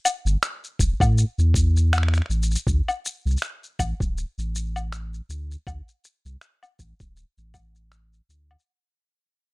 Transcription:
0.05 low woodblock, shaker
0.25 G1, shaker
0.43 finger snap, shaker
0.64 shaker
0.79 E1, kick, shaker
1.00 A2, kick, low woodblock, shaker
1.18 shaker
1.38 E2, shaker
1.54 kick, shaker
1.77 shaker
1.93 finger snap, low woodblock, shaker
1.98 finger snap
2.03 finger snap
2.08 finger snap
2.14 finger snap, shaker
2.18 finger snap
2.22 finger snap
2.26 A1, finger snap
2.30 shaker
2.43 shaker
2.51 shaker
2.55 shaker
2.66 D2, kick, shaker
2.88 low woodblock, shaker
3.05 shaker
3.25 C2, shaker
3.30 shaker
3.37 shaker
3.42 finger snap, shaker
3.63 shaker
3.79 A1, kick, low woodblock, shaker
4.00 D1, kick, shaker
4.18 shaker
4.38 A1, shaker
4.55 shaker
4.76 low woodblock, shaker
4.92 finger snap, shaker
5.14 shaker
5.29 D2, shaker
5.51 shaker
5.67 D2, kick, low woodblock, shaker
5.88 shaker
6.04 shaker
6.25 C2, shaker
6.41 finger snap, shaker
6.63 low woodblock, shaker
6.79 A1, kick, shaker
7.00 D1, kick, shaker
7.16 shaker
7.38 A1, shaker
7.54 kick, low woodblock, shaker
7.75 shaker
7.92 finger snap, shaker
8.13 shaker
8.29 D2, shaker
8.51 low woodblock
8.59 shaker

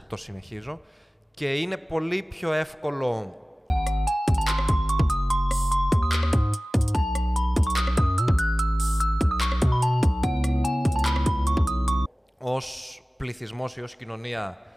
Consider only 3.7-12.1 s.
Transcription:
Already playing: G#1 F#5
3.86 cross-stick, closed hi-hat
4.07 G#5, closed hi-hat
4.28 G#1, kick, closed hi-hat
4.34 A5, closed hi-hat
4.41 closed hi-hat
4.48 C6, clap, closed hi-hat
4.59 cross-stick
4.68 G#1 C6, kick, closed hi-hat
4.89 C#6, closed hi-hat
4.99 F#1, kick
5.10 D#6, closed hi-hat
5.30 C6, closed hi-hat
5.51 cross-stick, open hi-hat
5.71 C6, closed hi-hat
5.92 D#2, kick, closed hi-hat
6.02 D#6
6.12 clap, closed hi-hat
6.23 cross-stick
6.33 G#2, kick, closed hi-hat
6.54 closed hi-hat
6.74 G#2, kick, closed hi-hat
6.81 closed hi-hat
6.88 closed hi-hat
6.95 B1 A5, kick, closed hi-hat
7.15 cross-stick, closed hi-hat
7.36 B5, closed hi-hat
7.56 B1, kick, closed hi-hat
7.63 C#6, closed hi-hat
7.70 closed hi-hat
7.77 D#6, clap, closed hi-hat
7.87 cross-stick
7.97 F#2 D#6, kick, closed hi-hat
8.18 B2 E6, closed hi-hat
8.28 A1, kick
8.39 F#6, closed hi-hat
8.59 E6, closed hi-hat
8.80 open hi-hat
9.00 E6, closed hi-hat
9.21 B1, kick, closed hi-hat
9.31 D#6
9.41 C#6, clap, closed hi-hat
9.52 cross-stick
9.62 B2, kick, closed hi-hat
9.72 B5
9.82 A5, closed hi-hat
10.03 B1, kick, closed hi-hat
10.22 C#2 C#3 B3 E4 C#5 F#5, kick, closed hi-hat
10.44 cross-stick, closed hi-hat
10.64 G#5, closed hi-hat
10.85 C#2, kick, closed hi-hat
10.92 A5, closed hi-hat
10.99 closed hi-hat
11.05 B5, clap, closed hi-hat
11.16 cross-stick
11.26 C#2 B5, kick, closed hi-hat
11.47 C#6, closed hi-hat
11.57 B1, kick
11.67 D#6, closed hi-hat
11.88 C#6, closed hi-hat

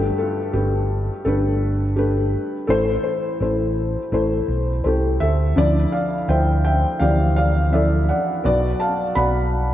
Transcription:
Already playing: G1 G2 A3 G4 B4
0.18 F4 A4
0.53 G1 A3 D4 G4 B4
1.25 G1 A3 D4 G4 A4 B4
1.96 A3 D4 G4 B4
2.67 A1 A2 A3 E4 A4 C5
3.04 A4 C5
3.40 A1 A3 E4 C5
4.12 A1 A3 E4 C5
4.48 B1
4.84 C2 A3 E4 G4 A4 C5
5.20 D2 A4 E5
5.56 D2 D3 F3 E4 D5
5.92 D5 F5
6.28 D2 F3 E4 C5 E5 G5
6.65 E5 G5
7.00 D2 E3 F3 G4 D5 F5
7.36 D5 F5
7.71 F3 E4 A4 D5 E5
8.09 D5 F#5
8.44 B1 B2 B3 F#4 D5
8.80 F5 A5
9.15 B1 B3 F#4 D5 F#5 B5

